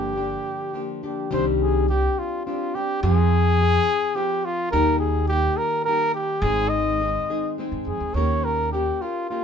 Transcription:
Already playing: G1 G2 D3 F3 A#3 D4 G4
0.16 F3 A#3 D4 G4
0.74 F3 A#3 D4 G4
1.03 F3 A#3 D4 G4
1.31 C2 C3 D#3 G3 C4 D4 G4 C5
1.62 G#4
1.89 G3 C4 D4 G4
2.19 F4
2.46 G3 C4 D4 F4 G4
2.75 G3 C4 D4 G4
3.03 F2 F3 C4 F4 G#4
3.59 F3 C4 F4
4.15 F3 C4 F4 G4 G#4
4.45 F4
4.71 D#2 D#3 G3 A#3 D#4 G4 A#4
4.99 G#4
5.28 G3 A#3 D#4 G4
5.57 A#4
5.84 G3 A#3 D#4 G4 A#4
6.14 G4
6.41 G#1 G#2 D#3 G#3 C4 D#4 G#4
6.69 D#5
7.00 G#3 C4 D#4 G#4
7.30 G#3 C4 D#4 G#4
7.58 G#3 C4 D#4 G#4
7.72 G2
7.87 F2 G#4
8.00 D#2
8.14 D#2 D#3 A#3 C#4 G4 A#4 C#5
8.44 A#4
8.72 A#3 C#4 G4 A#4
9.02 C#4 F4 G4 A#4
9.30 A#3 C#4 F4 G4 A#4

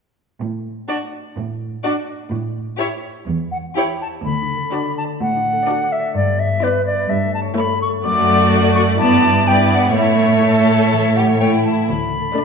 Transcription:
0.40 A2
0.88 D4 F#4 D5
1.37 A2
1.84 D4 F#4 D5
2.32 A2
2.78 E4 G4 C#5
3.27 E2
3.51 F#5
3.75 E4 G4 C#5 G5
4.01 A5
4.24 D2 D3 B5
4.41 D4
4.57 A4
4.72 D4 F#4 D5
4.88 D6
4.97 A5
5.04 D5
5.20 A2 A3 F#5
5.36 D4
5.53 A4
5.67 D4 F#4 D5
5.84 D6
5.92 E5
5.99 D5
6.15 G2 D5
6.31 B3
6.39 E5
6.47 D5
6.62 B3 E4 B4 D5
6.78 E5
6.85 D5
6.94 B4
7.09 G2 E5
7.25 A3
7.34 A5
7.41 C#5
7.57 A3 E4 A4 C#5 B5
7.73 E5
7.81 C#6
7.88 A4
8.04 F#2 A3 F#4 D5 D6
8.20 A3
8.53 A4
8.68 F#5
8.75 C#6
8.83 A4
8.99 G2 B3 E4 D5 A5
9.15 B3
9.32 D5
9.47 B3 E4 B4 D5 G5
9.63 E5
9.72 F#5
9.79 B4
9.94 A2 A3 E4 C#5 E5
10.11 A3
10.27 C#5
10.44 A4
10.76 A4
10.93 E3
11.09 A3
11.16 G4 F#5
11.25 C#5
11.40 A3 E4 A4 C#5 G5
11.56 E5
11.64 A5
11.72 A4
11.88 D2 D3 B5
12.05 D4
12.21 A4
12.35 A3 D4 D5

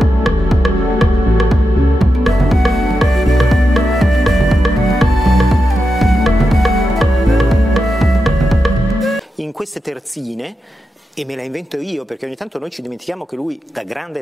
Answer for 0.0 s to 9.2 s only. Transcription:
Already playing: A1 G3 C#4 A4
0.01 F#4, kick
0.15 A3
0.26 E1 E3, kick, cross-stick
0.51 kick
0.65 G3, cross-stick
0.90 A3
1.01 E1, kick, cross-stick
1.26 A1 E3
1.40 cross-stick
1.51 A3, kick
1.76 C#2 C#4
2.01 B1 F#3 B3 D4, kick, high conga
2.15 B3, muted conga
2.26 F#1 E5, cross-stick
2.40 low conga
2.51 B3 F#5, kick, muted conga, high conga
2.65 A3, cross-stick
2.90 muted conga
3.01 D5, kick, cross-stick
3.15 F#4
3.26 B1 D4 D5
3.40 cross-stick, mid tom, muted conga
3.51 B3, kick
3.65 A3
3.76 E5, cross-stick, muted conga
4.01 B4 D5, kick, high conga
4.15 B3, muted conga
4.26 F#1 F#3 D5, kick, cross-stick
4.40 low conga
4.51 kick, muted conga, high conga
4.65 A3, cross-stick
4.76 F#5, mid tom, high conga
4.90 B3, muted conga
5.01 F#1 B3 A5, kick, cross-stick, mid tom
5.26 B1 F#3, high conga
5.40 cross-stick, mid tom, muted conga
5.51 kick
5.70 G5
5.76 D4 F#5, muted conga
6.01 A1 G3 A3 C#4 E4 A4, kick, high conga
6.15 A3, muted conga
6.26 E1 E5, cross-stick
6.40 low conga
6.51 A3 F#5, kick, muted conga, high conga
6.65 G3, cross-stick
6.90 muted conga
6.96 E5
7.01 C#5, kick, cross-stick
7.15 E4
7.26 A1 C#4 C#5
7.40 cross-stick, mid tom, muted conga
7.51 A3, kick
7.65 G3
7.76 E5, cross-stick, muted conga
8.01 kick, high conga
8.15 A3, muted conga
8.26 E1 E3 C#5, kick, cross-stick, low conga
8.40 low conga
8.51 kick, muted conga, high conga
8.65 G3, cross-stick
8.76 mid tom, high conga
8.90 A3, muted conga
9.01 C#5

